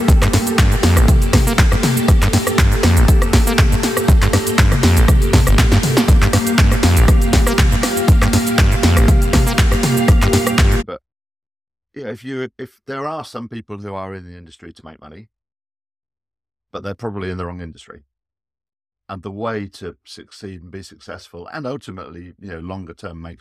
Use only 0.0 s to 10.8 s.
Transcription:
Already playing: A#3 G4 A4
0.08 G2, kick, closed hi-hat, shaker
0.22 G2, cross-stick, clap, shaker
0.33 G2, snare, open hi-hat
0.47 closed hi-hat, shaker
0.58 G2, kick, cross-stick, clap, closed hi-hat, shaker
0.72 C3, closed hi-hat, shaker
0.83 F2, snare, open hi-hat
0.97 G1, cross-stick, closed hi-hat, shaker
1.08 kick, closed hi-hat, mid tom, shaker
1.22 closed hi-hat, shaker
1.33 G2, kick, cross-stick, snare, open hi-hat, mid tom
1.47 A#3, shaker
1.58 G2, kick, clap, closed hi-hat, shaker
1.72 G2, cross-stick, shaker
1.83 snare, open hi-hat, mid tom
1.97 shaker
2.08 G2, kick, cross-stick, closed hi-hat, shaker
2.22 G2, clap, shaker
2.33 G2, snare, open hi-hat
2.47 cross-stick, closed hi-hat, shaker
2.58 G2, kick, clap, closed hi-hat, shaker
2.72 C3, closed hi-hat, shaker
2.83 F2, cross-stick, snare, open hi-hat
2.97 G1, closed hi-hat, shaker
3.08 kick, closed hi-hat, shaker
3.22 cross-stick, closed hi-hat, shaker
3.33 G2, kick, snare, open hi-hat
3.47 A#3, shaker
3.58 G2, kick, cross-stick, clap, closed hi-hat, mid tom, shaker
3.72 G2, shaker
3.83 snare, open hi-hat
3.97 cross-stick, shaker
4.08 G2, kick, closed hi-hat, shaker
4.22 G2, clap, closed hi-hat, shaker
4.33 G2, cross-stick, snare, open hi-hat
4.47 closed hi-hat, shaker
4.58 G2, kick, clap, closed hi-hat, shaker
4.72 C3, cross-stick, closed hi-hat, mid tom, shaker
4.83 F2, snare, open hi-hat
4.97 G1, closed hi-hat, shaker
5.08 kick, cross-stick, closed hi-hat, mid tom, shaker
5.22 closed hi-hat, shaker
5.33 G2, kick, snare, open hi-hat, mid tom
5.47 G1, cross-stick, closed hi-hat, shaker
5.58 A#2, kick, snare, clap, closed hi-hat, shaker
5.72 G2, snare, closed hi-hat, shaker
5.83 open hi-hat, mid tom
5.97 snare, shaker
6.08 G2 F5, kick, closed hi-hat, shaker
6.22 G2, clap, shaker
6.33 G2, cross-stick, snare, open hi-hat
6.47 closed hi-hat, shaker
6.58 G2, kick, clap, closed hi-hat, shaker
6.72 C3, cross-stick, closed hi-hat, shaker
6.83 F2, snare, open hi-hat
6.97 G1, closed hi-hat, shaker
7.08 kick, cross-stick, closed hi-hat, shaker
7.22 closed hi-hat, shaker
7.33 G2, kick, snare, open hi-hat
7.47 A#3, cross-stick, shaker
7.58 G2, kick, clap, closed hi-hat, mid tom, shaker
7.72 G2, shaker
7.83 cross-stick, snare, open hi-hat
7.97 shaker
8.08 G2, kick, closed hi-hat, shaker
8.22 G2, cross-stick, clap, shaker
8.33 G2, snare, open hi-hat
8.47 closed hi-hat, shaker
8.58 G2, kick, cross-stick, clap, closed hi-hat, shaker
8.72 C3, closed hi-hat, shaker
8.83 F2, snare, open hi-hat
8.97 G1, cross-stick, closed hi-hat, shaker
9.08 kick, closed hi-hat, mid tom, shaker
9.22 closed hi-hat, shaker
9.33 G2, kick, cross-stick, snare, open hi-hat, mid tom
9.47 A#3, shaker
9.58 G2, kick, clap, closed hi-hat, shaker
9.72 G2, cross-stick, shaker
9.83 snare, open hi-hat, mid tom
9.97 shaker
10.08 G2, kick, cross-stick, closed hi-hat, shaker
10.22 G2, clap, shaker
10.33 G2, snare, open hi-hat
10.47 cross-stick, closed hi-hat, shaker
10.58 G2, kick, clap, closed hi-hat, shaker
10.72 C3, closed hi-hat, shaker

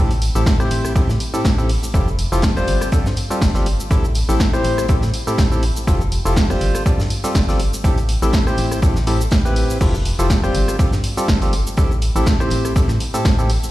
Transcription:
Already playing: A1 A2 C4 E4 G4 A4
0.11 open hi-hat, shaker
0.22 closed hi-hat, open hi-hat
0.35 A1 A2 C4 E4 G4 A4, shaker
0.46 kick, snare, closed hi-hat, shaker
0.60 A2 C4 E4 G4 C5, cross-stick, shaker
0.71 A1, closed hi-hat, open hi-hat
0.85 cross-stick, shaker
0.96 A2 C4 E4 G4 A4, kick, closed hi-hat, shaker
1.09 A2, snare, shaker
1.20 closed hi-hat, open hi-hat
1.34 A2 C4 E4 G4 A4, shaker
1.45 A1, kick, snare, closed hi-hat, shaker
1.58 A2 C4 E4 G4 A4, shaker
1.69 open hi-hat
1.83 shaker
1.94 F1 F3 E4 F4 G4 A4, kick, closed hi-hat, shaker
2.08 shaker
2.19 closed hi-hat, open hi-hat
2.32 F1 F3 E4 F4 G4 A4, shaker
2.42 kick, snare, closed hi-hat, shaker
2.57 G3 C4 F4 G4 C5, cross-stick, shaker
2.67 G1, closed hi-hat, open hi-hat
2.81 cross-stick, shaker
2.92 G3 C4 F4 G4 A4, kick, closed hi-hat, shaker
3.06 G2, snare, shaker
3.17 closed hi-hat, open hi-hat
3.30 G3 C4 F4 G4 A4, shaker
3.42 G1, kick, snare, closed hi-hat, shaker
3.54 G3 C4 F4 G4 A4, snare, shaker
3.66 closed hi-hat, open hi-hat
3.80 shaker
3.91 A1 A2 C4 E4 G4 A4, kick, closed hi-hat, shaker
4.05 shaker
4.15 closed hi-hat, open hi-hat
4.29 A1 A2 C4 E4 G4 A4, shaker
4.40 kick, snare, closed hi-hat, shaker
4.53 A2 C4 E4 G4 C5, cross-stick, shaker
4.64 A1, closed hi-hat, open hi-hat
4.78 cross-stick, shaker
4.88 A2 C4 E4 G4 A4, kick, closed hi-hat, shaker
5.02 A2, snare, shaker
5.14 closed hi-hat, open hi-hat
5.27 A2 C4 E4 G4 A4, shaker
5.38 A1, kick, snare, closed hi-hat, shaker
5.52 A2 C4 E4 G4 A4, shaker
5.63 open hi-hat
5.77 shaker
5.87 F1 F3 E4 F4 G4 A4, kick, closed hi-hat, shaker
6.01 shaker
6.12 closed hi-hat, open hi-hat
6.25 F1 F3 E4 F4 G4 A4, shaker
6.36 kick, snare, closed hi-hat, shaker
6.50 G3 C4 F4 G4 C5, cross-stick, shaker
6.61 G1, open hi-hat
6.75 cross-stick, shaker
6.86 G3 C4 F4 G4 A4, kick, closed hi-hat, shaker
6.99 G2, snare, shaker
7.10 closed hi-hat, open hi-hat
7.24 G3 C4 F4 G4 A4, shaker
7.35 G1, kick, snare, closed hi-hat, shaker
7.49 G3 C4 F4 G4 A4, snare, shaker
7.59 closed hi-hat, open hi-hat
7.73 shaker
7.84 A1 A2 C4 E4 G4 A4, kick, closed hi-hat, shaker
7.98 open hi-hat, shaker
8.09 closed hi-hat, open hi-hat
8.22 A1 A2 C4 E4 G4 A4, shaker
8.33 kick, snare, closed hi-hat, shaker
8.47 A2 C4 E4 G4 C5, cross-stick, shaker
8.58 A1, closed hi-hat, open hi-hat
8.71 cross-stick, shaker
8.82 A2 C4 E4 G4 A4, kick, closed hi-hat, shaker
8.96 A1, snare, shaker
9.07 A2 C4 E4 G4 A4, closed hi-hat, open hi-hat
9.21 shaker
9.31 A1, kick, snare, closed hi-hat, shaker
9.45 A2 C4 E4 G4 B4, shaker
9.56 open hi-hat
9.70 shaker
9.81 F1 F3 E4 F4 G4 A4, kick, closed hi-hat, crash, shaker
9.95 shaker
10.05 closed hi-hat, open hi-hat
10.19 F1 F3 E4 F4 G4 A4, shaker
10.30 kick, snare, closed hi-hat, shaker
10.44 G3 C4 F4 G4 C5, cross-stick, shaker
10.55 G1, closed hi-hat, open hi-hat
10.68 cross-stick, shaker
10.79 G3 C4 F4 G4 A4, kick, closed hi-hat, shaker
10.92 G2, snare, shaker
11.04 closed hi-hat, open hi-hat
11.17 G3 C4 F4 G4 A4, shaker
11.28 G1, kick, snare, closed hi-hat, shaker
11.41 G3 C4 F4 G4 A4, snare, shaker
11.53 closed hi-hat, open hi-hat
11.67 shaker
11.77 A1 A2 C4 E4 G4 A4, kick, closed hi-hat, shaker
11.91 shaker
12.02 closed hi-hat, open hi-hat
12.15 A1 A2 C4 E4 G4 A4, shaker
12.26 kick, snare, closed hi-hat, shaker
12.40 A2 C4 E4 G4 C5, cross-stick, shaker
12.50 A1, closed hi-hat, open hi-hat
12.65 cross-stick, shaker
12.76 A2 C4 E4 G4 A4, kick, closed hi-hat, shaker
12.88 A2, snare, shaker
13.00 closed hi-hat, open hi-hat
13.14 A2 C4 E4 G4 A4, shaker
13.25 A1, kick, snare, closed hi-hat, shaker
13.39 A2 C4 E4 G4 A4, shaker
13.50 open hi-hat
13.64 shaker

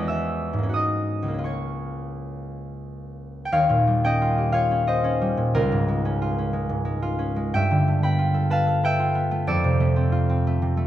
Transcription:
Already playing: E2 G#3 C#4 C#5 D#5 C#6 D#6
0.02 F#4
0.08 E5 E6
0.53 G#2
0.58 A#3
0.63 C#4
0.69 F#4
0.74 D#5 D#6
1.23 C#2
1.28 A#3
1.34 C#4
1.38 F4
1.44 C#5 C#6
3.45 G5
3.52 D#2 C#5 F5
3.70 A#2
3.87 G3
4.04 C#4 D#5 G5
4.22 F4
4.38 G4
4.52 F4 C#5 F5
4.71 C#4
4.87 F4 C5 D#5
5.04 C#4
5.21 G3
5.37 A#2
5.54 C#2 F4 A#4
5.72 G#2
5.88 G#3
6.05 C#4
6.22 F4
6.38 C#4
6.53 G#3
6.69 G#2
6.85 G#3
7.02 F4
7.19 C#4
7.36 G#3
7.54 G2 E5 G5
7.71 D3
7.88 A3
8.03 B3 G5 B5
8.19 F4
8.34 A4
8.50 B4 F5 A5
8.67 A4
8.84 B4 E5 G5
8.99 F4
9.15 B3
9.31 A3
9.47 F2 A4 D5
9.64 C3
9.80 A3
9.96 C4
10.12 F4
10.30 C4
10.47 A3
10.62 C3
10.77 A3

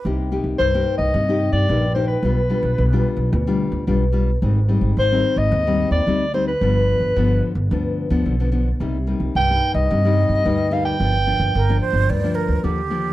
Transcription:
0.05 C2 C3 A#3 D#4 G4
0.32 A#3 D#4 G4
0.44 C2
0.58 C2 G2 C5
0.74 A#3 D#4 G4
0.98 C2 D#5
1.14 G2 C3
1.28 A#3 D#4 G4
1.52 G2 D5
1.69 A#1 G2 A#3 D#4 G4
1.95 A#3 D#4 G4 C5
2.07 B4
2.23 B1 B2 G3 D4 F4
2.49 G3 D4 F4
2.63 B1
2.78 B1 B2
2.93 G3 D4 F4
3.17 B1
3.33 D2 B2
3.47 G3 D4 F4
3.72 D2
3.87 B1 B2 G3 D4 F4
4.12 G3 D4 F4
4.42 G#1 G#2 G3 C4 D#4
4.68 G3 C4 D#4
4.81 G#1
4.97 G#1 D#3 C5
5.12 G3 C4 D#4
5.36 G#1 D#5
5.52 D#2 G#2
5.67 G3 C4 D#4
5.91 D#2 D5
6.07 D2 G3 C4 D#4
6.33 G3 C4 D#4 C5
6.47 B4
6.61 G1 G2 F3 B3 D4
7.00 G1
7.16 G1 D3 F3 B3 D4
7.55 G1
7.71 D2 G2 F3 B3 D4
8.10 D2 F3 B3 D4
8.26 B1 D3
8.40 F3 B3 D4
8.52 F3 B3 D4
8.80 C2 C3 G3 A#3 D#4
9.07 G3 A#3 D#4
9.20 C2
9.35 C2 G2 G5
9.50 G3 A#3 D#4
9.74 C2 D#5
9.91 G2 C3
10.05 G3 A#3 D#4
10.29 G2
10.45 D2 G2 G3 A#3 D#4
10.71 G3 A#3 D#4 F5
10.85 G5
11.00 G1 G2 F3 A#3 D4
11.27 F3 A#3 D4
11.40 G1
11.55 G1 D3 A#4
11.69 F3 A#3 D4
11.81 C5
11.93 G1
12.09 D2 G2 D5
12.24 F3 A#3 D4
12.35 A#4
12.48 D2
12.64 D#2 D3 F3 A#3 D4 G4
12.90 F3 A#3 D4

